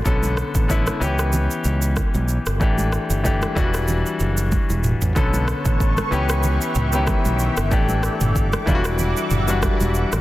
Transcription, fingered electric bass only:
X:1
M:4/4
L:1/16
Q:"Swing 16ths" 1/4=94
K:Bm
V:1 name="Fingered electric bass" clef=bass
B,,,3 A,,,3 C,,4 C,,3 B,,,2 G,,, | A,,,3 G,,,3 E,,,4 F,,,3 E,,,2 A,,, | B,,,3 A,,,3 C,,4 C,,3 B,,,2 G,,, | A,,,3 G,,,3 E,,,4 F,,,3 E,,,2 A,,, |]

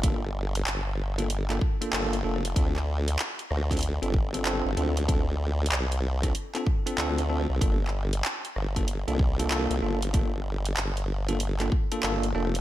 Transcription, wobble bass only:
X:1
M:4/4
L:1/16
Q:"Swing 16ths" 1/4=95
K:Gm
V:1 name="Wobble bass" clef=bass
G,,,4 G,,,6 z2 G,,,2 F,,,2 | D,,4 z2 D,,3 G,,,4 G,,, D,,2- | D,,4 C,,4 z4 D,,3 C,, | G,,,4 z2 G,,,3 C,,4 C,, G,,,2- |
G,,,4 G,,,6 z2 G,,,2 F,,,2 |]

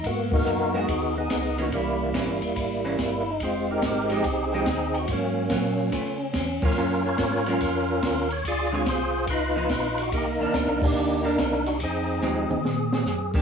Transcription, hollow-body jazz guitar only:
X:1
M:4/4
L:1/8
Q:"Swing" 1/4=143
K:Ablyd
V:1 name="Hollow-body jazz guitar"
z3 [A,_C_GB] z3 [_F,B,_D]- | [_F,B,_D]2 [=E,B,D] z2 [E,B,D] z2 | z3 [F,A,EG] z [F,A,EG] z2 | z2 [_G,_D]2 [=A,_CF] z2 [G,B,DF] |
[_G,B,_DF] z2 [G,B,DF] z4 | z [D,A,CF] z3 [F,_CE] z2 | z [E,B,D] z3 [E,B,D] z2 | z2 [F,A,EG] z4 [E,B,DG] |]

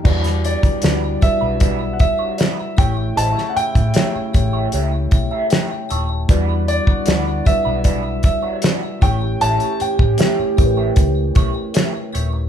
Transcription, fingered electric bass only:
X:1
M:4/4
L:1/16
Q:1/4=77
K:Edor
V:1 name="Fingered electric bass" clef=bass
E,,3 z D,,2 z B,,,4 z3 A,,,2 | A,,, z2 A,, z2 A,,,2 C,,2 B,,, z3 ^D,,,2 | E,,3 z D,,2 z B,,,4 z3 A,,,2 | A,,, z2 A,, z2 A,,,2 C,,2 B,,, z3 ^D,,,2 |]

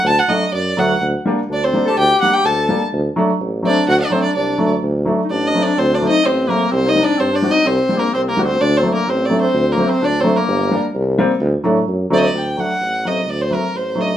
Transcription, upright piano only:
X:1
M:2/4
L:1/16
Q:1/4=127
K:none
V:1 name="Upright piano"
z2 [^F,A,D] z3 [F,A,D] z | z2 [G,_B,D] z3 [G,B,D] z | z2 [G,_B,D] z3 [G,B,D] z | z2 [^F,A,D] z3 [F,A,C] z |
z2 [^F,A,D] z3 [F,A,D] z | z2 [^F,A,D] z3 [F,A,C] z | z2 [^F,A,C] z3 [F,A,C] z | z2 [G,C_E] z3 [G,C^F] z |
z2 [G,CD] z3 [G,C^F] z | z2 [^F,A,D] z3 [F,A,D] z | z2 [^F,A,C] z3 [F,A,D] z | z2 [G,_B,D] z3 [G,B,C] z |
z2 [^F,A,D] z3 [F,A,C] z | z2 [^F,A,D] z3 [F,A,C] z | z2 [^F,A,C] z3 [F,A,D] z |]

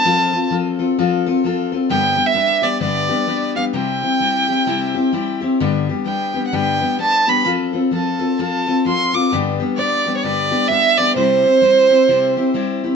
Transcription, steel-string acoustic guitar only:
X:1
M:4/4
L:1/8
Q:"Swing" 1/4=130
K:C
V:1 name="Steel-string acoustic guitar"
[F,CFA] [CFA] [F,CFA] [CFA] [F,CFA] [CFA] [F,CFA] [CFA] | [G,,D,G,B,DG] [G,B,DG] [G,B,DG] [G,B,DG] [G,,D,G,B,DG] [G,B,DG] [G,B,DG] [G,B,DG] | [C,G,CEG] [CEG] [G,CEG] [CEG] [C,G,CEG] [CEG] [G,CEG] [CEG] | [G,,D,G,B,DG] [G,B,DG] [G,B,DG] [G,B,DG] [G,,D,G,B,DG] [G,B,DG] [G,B,DG] [G,B,DG] |
[F,CFA] [CFA] [F,CFA] [CFA] [F,CFA] [CFA] [F,CFA] [CFA] | [G,,D,G,B,DG] [G,B,DG] [G,B,DG] [G,B,DG] [G,,D,G,B,DG] [G,B,DG] [G,B,DG] [G,B,DG] | [C,G,CEG] [CEG] [G,CEG] [CEG] [C,G,CEG] [CEG] [G,CEG] [CEG] |]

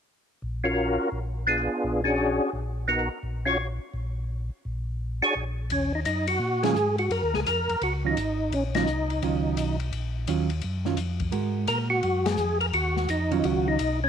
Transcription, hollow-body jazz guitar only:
X:1
M:4/4
L:1/8
Q:"Swing" 1/4=170
K:Ebm
V:1 name="Hollow-body jazz guitar"
z8 | z8 | z8 | z8 |
z4 z [E,G,DF] z2 | z4 z [E,G,DF] z2 | z [E,G,DF] z2 [E,G,DF]3 z | z2 [E,G,DF] z2 [E,G,DF] z2 |
[A,GB]4- [A,GB] z3 | z3 [E,G,DF]3 z2 |]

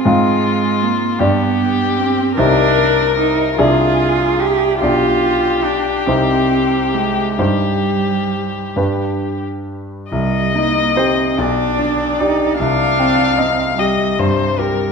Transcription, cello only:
X:1
M:6/8
L:1/8
Q:3/8=49
K:Cm
V:1 name="Cello"
A,2 B, =B,2 C | D2 E F2 G | F2 D C2 A, | G,3 z3 |
G, B, C D2 E | D2 C G,3 |]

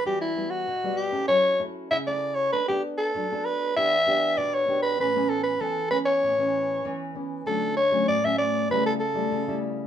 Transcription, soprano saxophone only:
X:1
M:4/4
L:1/16
Q:1/4=97
K:D
V:1 name="Soprano saxophone"
G E2 F3 G2 c2 z2 e d2 c | B G2 A3 B2 e4 d c2 B | B2 A B A2 B c6- c z2 | A2 c2 d e d2 B A A4 z2 |]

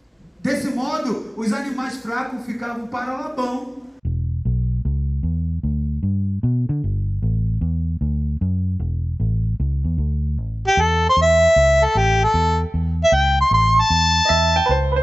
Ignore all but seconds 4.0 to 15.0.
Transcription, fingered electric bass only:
X:1
M:4/4
L:1/8
Q:"Swing" 1/4=152
K:Amix
V:1 name="Fingered electric bass" clef=bass
E,,,2 B,,,2 C,,2 E,,2 | D,,2 G,,2 B,, D, G,,,2 | A,,,2 E,,2 D,,2 F,,2 | E,,,2 A,,,2 C,, E,, D,,2 |
A,,,2 E,,2 E,,2 C,,2 | A,,,2 E,,2 E,,2 C,,2 | A,,,2 E,,2 E,,2 C,,2 |]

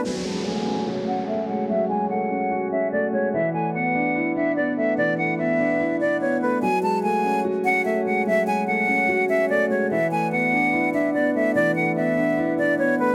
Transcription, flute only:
X:1
M:4/4
L:1/8
Q:1/4=146
K:F#m
V:1 name="Flute"
g a g3 f e f | e g f3 e d c | e g f3 e d e | d f e3 d c B |
g a g3 f e f | e g f3 e d c | e g f3 e d e | d f e3 d c B |]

